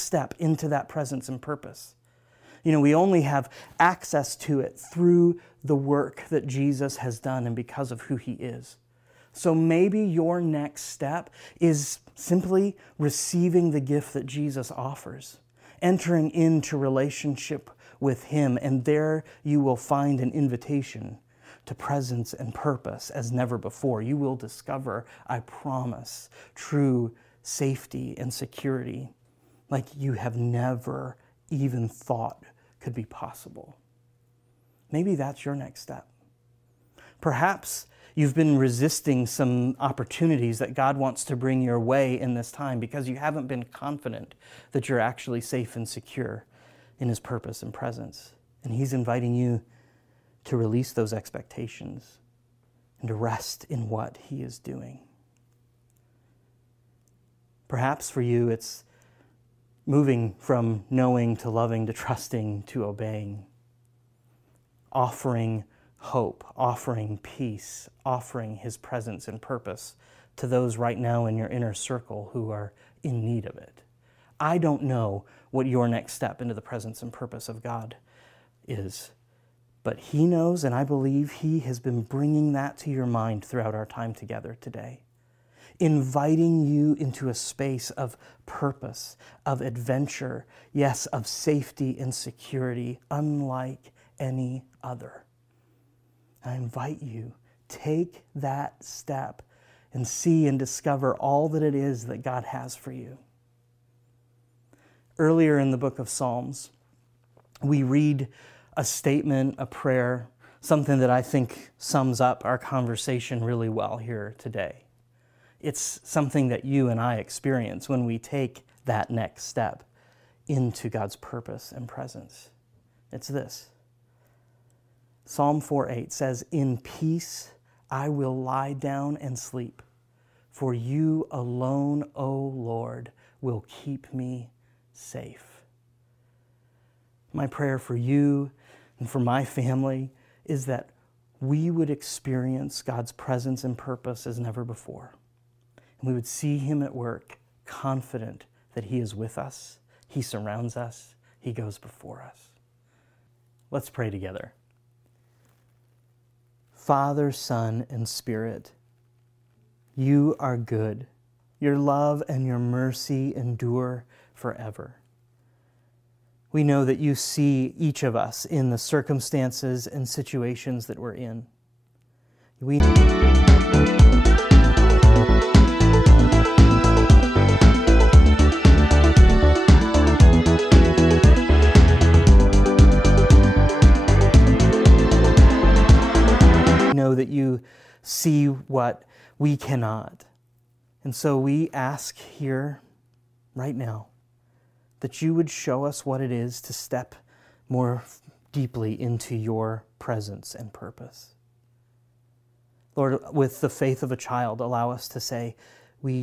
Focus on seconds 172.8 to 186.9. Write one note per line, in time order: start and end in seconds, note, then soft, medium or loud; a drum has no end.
172.80 172.91 D2 medium
172.80 173.71 F#3 medium
172.80 173.71 A3 medium
172.80 173.71 D4 medium
172.80 172.92 E4 medium
172.80 173.71 E4 medium
172.80 173.95 A4 medium
172.80 173.95 E5 medium
172.80 173.95 F#5 medium
172.80 173.95 D6 medium
172.80 closed hi-hat soft
172.96 173.06 C2 medium
172.96 173.23 F#4 medium
172.96 kick loud
172.96 closed hi-hat medium
173.09 closed hi-hat soft
173.22 173.42 C2 medium
173.22 173.73 A4 loud
173.35 closed hi-hat soft
173.48 173.58 D2 loud
173.48 kick loud
173.48 snare loud
173.48 closed hi-hat medium
173.61 closed hi-hat soft
173.73 173.84 D2 medium
173.73 173.96 F#3 medium
173.73 173.96 A3 medium
173.73 173.96 D4 medium
173.73 173.96 E4 medium
173.73 173.99 B4 medium
173.73 closed hi-hat medium
173.86 closed hi-hat soft
173.99 174.20 A1 loud
173.99 174.10 A3 medium
173.99 174.23 A4 medium
173.99 178.09 B4 medium
173.99 178.09 E5 medium
173.99 176.04 A5 medium
173.99 180.16 E6 medium
173.99 kick loud
173.99 closed hi-hat medium
174.12 174.20 B3 loud
174.12 closed hi-hat soft
174.25 174.35 A1 loud
174.25 174.36 E4 medium
174.25 174.80 G4 loud
174.25 closed hi-hat medium
174.38 174.46 A4 medium
174.38 closed hi-hat soft
174.51 174.72 A1 medium
174.51 174.58 A3 loud
174.51 kick loud
174.51 snare loud
174.51 closed hi-hat medium
174.64 174.75 B3 medium
174.64 closed hi-hat soft
174.77 174.98 A1 loud
174.77 174.84 E4 loud
174.77 175.02 F#4 loud
174.77 closed hi-hat medium
174.90 174.97 A4 loud
174.90 closed hi-hat soft
175.03 175.23 A2 medium
175.03 175.14 A3 medium
175.03 175.51 F#4 medium
175.03 kick loud
175.03 closed hi-hat medium
175.16 175.23 B3 loud
175.16 closed hi-hat soft
175.29 175.39 A1 medium
175.29 175.40 E4 medium
175.42 175.49 A4 medium
175.42 closed hi-hat soft
175.54 175.65 A1 medium
175.54 175.62 A3 medium
175.54 176.08 E4 medium
175.54 kick loud
175.54 snare loud
175.54 closed hi-hat medium
175.67 175.79 B3 medium
175.67 closed hi-hat soft
175.80 176.01 A1 loud
175.80 175.88 E4 loud
175.80 closed hi-hat medium
175.93 176.01 A4 loud
175.93 closed hi-hat soft
176.06 176.27 A1 loud
176.06 176.17 A3 medium
176.06 176.30 D4 medium
176.06 178.11 G5 medium
176.06 kick loud
176.06 closed hi-hat medium
176.19 176.27 B3 loud
176.19 closed hi-hat soft
176.32 176.42 A1 loud
176.32 177.06 E4 medium
176.32 176.43 E4 medium
176.32 closed hi-hat medium
176.45 176.52 A4 medium
176.45 closed hi-hat soft
176.58 176.79 A1 medium
176.58 176.65 A3 loud
176.58 kick loud
176.58 snare loud
176.58 closed hi-hat medium
176.71 176.82 B3 medium
176.71 closed hi-hat soft
176.84 177.04 A1 medium
176.84 176.91 E4 medium
176.84 closed hi-hat medium
176.97 177.04 A4 loud
176.97 closed hi-hat soft
177.10 177.20 G1 medium
177.10 177.21 A3 medium
177.10 177.34 G4 medium
177.10 kick loud
177.10 closed hi-hat medium
177.23 177.30 B3 loud
177.23 closed hi-hat soft
177.36 177.56 G1 medium
177.36 177.47 E4 medium
177.36 177.87 A4 loud
177.49 177.56 A4 medium
177.49 closed hi-hat soft
177.61 177.72 A1 medium
177.61 177.69 A3 loud
177.61 kick loud
177.61 snare loud
177.61 closed hi-hat medium
177.74 177.85 B3 medium
177.74 closed hi-hat soft
177.87 178.08 A1 medium
177.87 177.95 E4 loud
177.87 178.11 B4 medium
177.87 closed hi-hat medium
178.00 178.08 A4 loud
178.00 closed hi-hat soft
178.13 178.34 D2 medium
178.13 178.24 F#3 medium
178.13 178.37 A4 loud
178.13 180.18 D5 medium
178.13 180.18 F#5 medium
178.13 180.18 A5 medium
178.13 kick loud
178.13 closed hi-hat medium
178.26 178.33 A3 loud
178.26 closed hi-hat soft
178.39 178.49 D2 loud
178.39 178.50 D4 medium
178.39 179.12 G4 loud
178.39 closed hi-hat medium
178.52 178.59 E4 medium
178.52 closed hi-hat soft
178.65 178.85 D2 medium
178.65 178.72 F#3 loud
178.65 kick loud
178.65 snare loud
178.65 closed hi-hat medium
178.78 178.89 A3 medium
178.78 closed hi-hat soft
178.91 179.11 D2 loud
178.91 178.98 D4 loud
178.91 closed hi-hat medium
179.04 179.11 E4 loud
179.04 closed hi-hat soft
179.17 179.37 D1 medium
179.17 179.28 F#3 medium
179.17 179.65 F#4 medium
179.17 kick loud
179.17 closed hi-hat medium
179.30 179.37 A3 loud
179.30 closed hi-hat soft
179.42 179.53 D2 medium
179.42 179.54 D4 medium
179.55 179.63 E4 medium
179.55 closed hi-hat soft
179.68 179.79 D2 medium
179.68 179.76 F#3 medium
179.68 180.20 E4 medium
179.68 kick loud
179.68 snare loud
179.68 closed hi-hat medium
179.81 179.92 A3 medium
179.81 closed hi-hat soft
179.94 180.15 D2 loud
179.94 180.02 D4 loud
179.94 closed hi-hat medium
180.07 180.15 E4 loud
180.07 closed hi-hat soft
180.20 180.41 E2 loud
180.20 180.31 G#3 medium
180.20 180.68 G#4 medium
180.20 182.25 B4 medium
180.20 182.25 E5 medium
180.20 182.25 G#5 medium
180.20 182.25 E6 medium
180.20 kick loud
180.20 closed hi-hat medium
180.33 180.40 B3 loud
180.33 closed hi-hat soft
180.46 180.56 E2 medium
180.46 180.57 E4 medium
180.46 closed hi-hat medium
180.59 180.66 G#4 medium
180.59 closed hi-hat soft
180.72 180.92 E2 medium
180.72 180.79 G#3 loud
180.72 181.20 F#4 medium
180.72 kick loud
180.72 snare loud
180.72 closed hi-hat medium
180.85 180.96 B3 medium
180.85 closed hi-hat soft
180.98 181.18 E2 medium
180.98 181.05 E4 loud
180.98 closed hi-hat medium
181.11 181.18 G#4 loud
181.11 closed hi-hat soft
181.23 181.34 D2 medium
181.23 181.35 G#3 medium
181.23 181.49 E4 medium
181.23 kick loud
181.23 closed hi-hat medium
181.36 181.44 B3 loud
181.36 closed hi-hat soft
181.49 181.70 D2 medium
181.49 181.60 E4 medium
181.49 182.23 E4 medium
181.49 182.23 G#4 loud
181.62 181.70 G#4 medium
181.62 closed hi-hat soft
181.75 181.96 E2 medium
181.75 181.83 G#3 loud
181.75 kick loud
181.75 snare loud
181.75 closed hi-hat medium
181.75 high tom medium
181.88 181.99 B3 medium
181.88 closed hi-hat soft
181.88 high tom medium
182.01 182.22 E2 medium
182.01 182.08 E4 loud
182.01 closed hi-hat medium
182.14 182.21 G#4 loud
182.14 closed hi-hat soft
182.14 mid tom medium
182.27 182.47 G1 loud
182.27 182.38 G3 medium
182.27 182.63 G3 medium
182.27 182.63 B3 medium
182.27 182.63 D4 medium
182.27 182.63 G4 medium
182.27 183.27 G4 medium
182.27 184.32 B4 medium
182.27 183.34 B4 loud
182.27 184.32 D5 medium
182.27 184.32 G5 medium
182.27 184.32 D6 medium
182.27 kick loud
182.27 snare soft
182.27 closed hi-hat medium
182.27 riser medium
182.40 182.47 B3 loud
182.40 closed hi-hat soft
182.53 182.63 G1 loud
182.53 182.64 D4 medium
182.53 closed hi-hat medium
182.66 182.83 G3 medium
182.66 182.83 B3 medium
182.66 182.83 D4 medium
182.66 182.73 G4 medium
182.66 182.83 G4 loud
182.66 closed hi-hat soft
182.79 182.99 G1 medium
182.79 182.86 G3 loud
182.79 kick loud
182.79 snare soft
182.79 closed hi-hat medium
182.92 183.03 B3 medium
182.92 closed hi-hat soft
183.05 183.25 G1 loud
183.05 183.12 D4 loud
183.05 closed hi-hat medium
183.17 183.25 G4 loud
183.17 closed hi-hat soft
183.30 183.51 G2 medium
183.30 183.42 G3 medium
183.30 183.79 D4 medium
183.30 183.82 A4 loud
183.30 kick loud
183.30 snare medium
183.30 closed hi-hat medium
183.43 183.51 B3 loud
183.43 closed hi-hat soft
183.56 183.67 G1 medium
183.56 183.67 D4 medium
183.69 183.77 G4 medium
183.69 closed hi-hat soft
183.82 183.92 G1 medium
183.82 183.90 G3 loud
183.82 184.07 D4 medium
183.82 184.08 G4 medium
183.82 kick loud
183.82 snare medium
183.82 closed hi-hat medium
183.95 184.06 B3 medium
183.95 closed hi-hat soft
184.08 184.29 G1 loud
184.08 184.15 D4 loud
184.08 184.56 E4 medium
184.08 184.60 A4 loud
184.08 closed hi-hat medium
184.21 184.28 G4 loud
184.21 closed hi-hat soft
184.34 184.54 A1 loud
184.34 184.70 A3 medium
184.34 184.45 A3 medium
184.34 184.70 C4 medium
184.34 184.70 E4 medium
184.34 184.70 A4 medium
184.34 186.39 C5 medium
184.34 186.92 E5 medium
184.34 186.39 A5 medium
184.34 186.92 E6 medium
184.34 kick loud
184.34 snare medium
184.34 closed hi-hat loud
184.47 184.54 C4 loud
184.47 closed hi-hat soft
184.60 184.70 A1 medium
184.60 185.34 D4 medium
184.60 184.71 E4 medium
184.60 185.33 F#4 loud
184.60 closed hi-hat medium
184.73 186.38 A3 medium
184.73 186.38 C4 medium
184.73 186.38 E4 medium
184.73 186.38 A4 loud
184.73 184.80 A4 medium
184.73 closed hi-hat soft
184.85 185.06 A1 medium
184.85 184.93 A3 loud
184.85 kick loud
184.85 snare medium
184.85 closed hi-hat medium
184.98 185.10 C4 medium
184.98 closed hi-hat soft
185.11 185.32 A1 medium
185.11 185.19 E4 medium
185.11 closed hi-hat medium
185.24 185.32 A4 loud
185.24 closed hi-hat soft
185.37 185.48 G1 medium
185.37 185.48 A3 medium
185.37 185.62 C4 medium
185.37 185.61 E4 medium
185.37 kick loud
185.37 snare medium
185.37 closed hi-hat loud
185.50 185.58 C4 loud
185.50 closed hi-hat soft
185.63 185.84 G1 medium
185.63 185.74 E4 medium
185.63 186.37 E4 medium
185.63 186.40 G4 loud
185.76 185.84 A4 medium
185.76 closed hi-hat soft
185.89 185.99 A1 medium
185.89 185.96 A3 loud
185.89 kick loud
185.89 snare medium
185.89 closed hi-hat medium
186.02 186.13 C4 medium
186.02 closed hi-hat soft
186.15 186.35 A1 medium
186.15 186.22 E4 loud
186.15 closed hi-hat medium
186.28 186.35 A4 medium
186.28 closed hi-hat soft
186.41 186.61 E2 loud
186.41 186.76 G3 medium
186.41 186.52 G3 medium
186.41 186.76 B3 medium
186.41 186.76 E4 medium
186.41 186.76 G4 loud
186.41 186.92 G4 medium
186.41 186.92 B4 medium
186.41 186.92 B4 loud
186.41 186.92 G5 medium
186.41 kick loud
186.41 snare medium
186.41 closed hi-hat medium
186.54 186.61 B3 loud
186.54 closed hi-hat soft
186.67 186.77 E2 loud
186.67 186.78 E4 medium
186.67 snare medium
186.67 closed hi-hat medium
186.79 186.92 G3 medium
186.79 186.92 B3 medium
186.79 186.92 E4 medium
186.79 186.92 G4 loud
186.79 186.87 G4 medium
186.79 closed hi-hat soft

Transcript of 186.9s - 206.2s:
know that you see what we cannot. And so we ask here, right now, that you would show us what it is to step more deeply into your presence and purpose. Lord, with the faith of a child, allow us to say, We